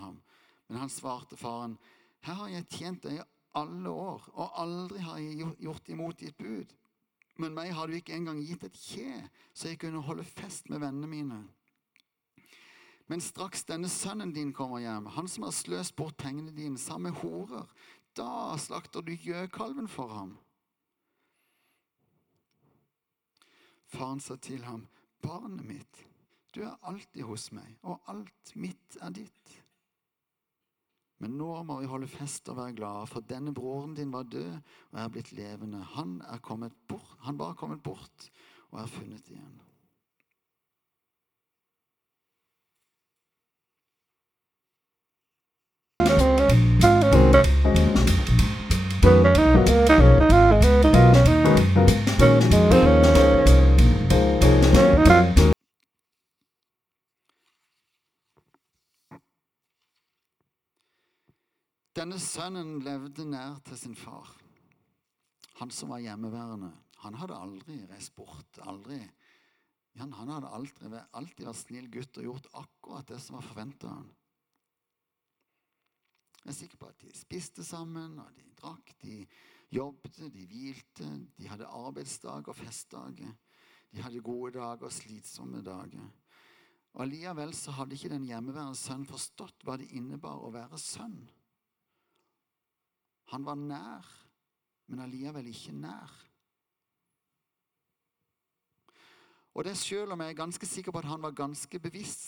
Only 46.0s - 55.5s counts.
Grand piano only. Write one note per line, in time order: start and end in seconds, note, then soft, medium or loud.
46.00 46.42 G#3 medium
46.00 46.42 C#4 soft
46.00 46.42 F#4 soft
46.00 46.43 C5 medium
46.00 46.43 D#5 medium
47.12 47.30 D#3 medium
47.12 47.30 G#3 medium
47.12 47.30 C#4 medium
47.12 47.30 F#4 medium
47.12 47.31 A#4 medium
47.64 48.05 G#3 medium
47.64 48.06 C#4 soft
47.64 48.06 F#4 soft
47.64 48.06 C5 soft
47.64 48.06 D#5 medium
49.03 49.21 D#3 medium
49.03 49.21 G#3 medium
49.03 49.21 C#4 medium
49.03 49.21 F#4 medium
49.03 49.21 B4 medium
49.54 49.65 F#3 medium
49.54 49.65 B3 medium
49.54 49.65 F4 medium
49.54 49.65 A#4 medium
49.54 49.65 D#5 medium
49.99 50.16 F3 medium
49.99 50.16 A#3 medium
49.99 50.16 D#4 medium
49.99 50.16 G#4 medium
49.99 50.16 C#5 medium
50.93 51.11 F#3 medium
50.93 51.11 B3 medium
50.93 51.11 F4 medium
50.93 51.11 A#4 medium
50.93 51.11 D#5 medium
51.44 51.55 D#3 medium
51.44 51.55 G#3 medium
51.44 51.55 C#4 medium
51.44 51.55 F#4 medium
51.44 51.56 B4 medium
51.75 51.87 C#3 medium
51.75 51.87 F#3 medium
51.75 51.87 B3 medium
51.75 51.87 F4 medium
51.75 51.87 A#4 medium
52.19 52.67 D#3 medium
52.19 52.67 G#3 soft
52.19 52.67 C#4 medium
52.19 52.67 F#4 medium
52.19 52.67 A#4 medium
52.70 53.12 F3 medium
52.70 53.12 A#3 medium
52.70 53.12 D#4 medium
52.70 53.12 G#4 medium
52.70 53.12 C5 medium
53.15 54.03 F3 soft
53.15 54.03 A#3 soft
53.15 54.03 D#4 soft
53.15 54.03 G#4 soft
53.15 54.03 C5 medium
54.10 54.40 F3 medium
54.10 54.40 A#3 soft
54.10 54.40 D#4 soft
54.10 54.41 G#4 soft
54.10 54.41 C5 medium
54.41 54.72 F3 medium
54.41 54.72 A#3 medium
54.41 54.72 D#4 medium
54.41 54.72 G#4 medium
54.41 54.72 C#5 medium
54.73 54.91 F#3 medium
54.73 54.91 C4 medium
54.73 54.91 F4 medium
54.73 54.91 A#4 medium
54.73 54.91 C#5 medium
55.06 55.23 F#3 medium
55.06 55.23 C4 soft
55.06 55.24 F4 soft
55.06 55.23 A#4 soft
55.06 55.23 C#5 medium
55.37 55.53 D#3 medium
55.37 55.53 G#3 medium
55.37 55.53 C#4 medium
55.37 55.53 F#4 medium
55.37 55.53 A#4 medium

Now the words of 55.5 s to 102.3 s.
Denne sønnen levde nær til sin far. Han som var hjemmeværende. Han hadde aldri reist bort. aldri han, han hadde alltid, alltid, vært snill gutt og gjort akkurat det som var forventa han. Jeg er sikker på at de spiste sammen, og de drakk, de jobbet, de hvilte. De hadde arbeidsdag og festdager. De hadde gode dager og slitsomme dager. Og Allikevel så hadde ikke den hjemmeværende sønnen forstått hva det innebar å være sønn. Han var nær, men allikevel ikke nær. Og det selv om jeg er ganske sikker på at han var ganske bevisst